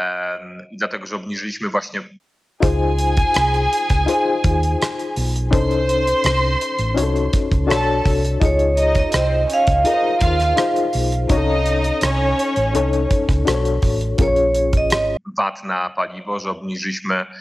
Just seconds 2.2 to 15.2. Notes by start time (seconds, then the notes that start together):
2.60 C#2 D#4 F4 G#4 C5 G#5, kick, closed hi-hat
2.99 closed hi-hat
3.17 kick, closed hi-hat
3.34 C2, cross-stick, closed hi-hat
3.54 closed hi-hat
3.73 closed hi-hat
3.90 C#2, kick, closed hi-hat
4.06 D#4 F4 G#4 C5, closed hi-hat
4.44 D#2, kick, closed hi-hat
4.63 closed hi-hat
4.82 cross-stick, closed hi-hat
4.99 closed hi-hat
5.16 B1, open hi-hat
5.36 closed hi-hat
5.51 C2 C#4 D#4 A4 C5 C6, kick, closed hi-hat
5.71 closed hi-hat
5.89 closed hi-hat
6.07 closed hi-hat
6.24 C2, cross-stick, closed hi-hat
6.61 closed hi-hat
6.79 A1, closed hi-hat
6.94 C2 C#4 D#4 F#4 C#5, closed hi-hat
7.03 A4
7.16 closed hi-hat
7.33 kick, closed hi-hat
7.51 C#2, kick, closed hi-hat
7.67 B1 D4 F#4 A4 C#5 A5, closed hi-hat
7.71 cross-stick
8.05 C2, kick, open hi-hat
8.24 closed hi-hat
8.40 C#2 D#4 F4 G#4 D#5, kick, closed hi-hat
8.45 C#5
8.59 closed hi-hat
8.77 D#4 D#5, closed hi-hat
8.95 kick, closed hi-hat
9.00 D#5
9.12 C2 C4 C5, cross-stick, closed hi-hat
9.17 D#5
9.48 C#4 C#5, closed hi-hat
9.54 F5
9.67 C#2, kick, closed hi-hat
9.84 D#4 F4 G#4 A#4 D#5, closed hi-hat
10.21 D#2 F4 F5, kick, closed hi-hat
10.40 cross-stick, closed hi-hat
10.57 D#4 F4 G#4 C5, cross-stick, closed hi-hat
10.76 closed hi-hat
10.93 B1, open hi-hat
11.12 closed hi-hat
11.29 C2 C#4 D#4 F#4 C#5 D#5, kick, closed hi-hat
11.37 A4
11.66 closed hi-hat
11.84 closed hi-hat
12.01 C2 C#4 C#5, cross-stick, closed hi-hat
12.39 closed hi-hat
12.56 A1, closed hi-hat
12.74 C2 C#4 D#4 A4 C#5, closed hi-hat
12.93 closed hi-hat
13.11 kick, closed hi-hat
13.29 C#2, kick, cross-stick, closed hi-hat
13.45 B1 D4 F#4 A4 C5, cross-stick, closed hi-hat
13.55 C#5
13.65 closed hi-hat
13.82 A1, kick, open hi-hat
14.01 closed hi-hat
14.18 A#1 C#4 F4 G#4 A#4, kick, closed hi-hat
14.22 C#5
14.28 C#5
14.36 closed hi-hat
14.55 closed hi-hat
14.73 kick, closed hi-hat
14.77 D#5
14.90 G#1, cross-stick, closed hi-hat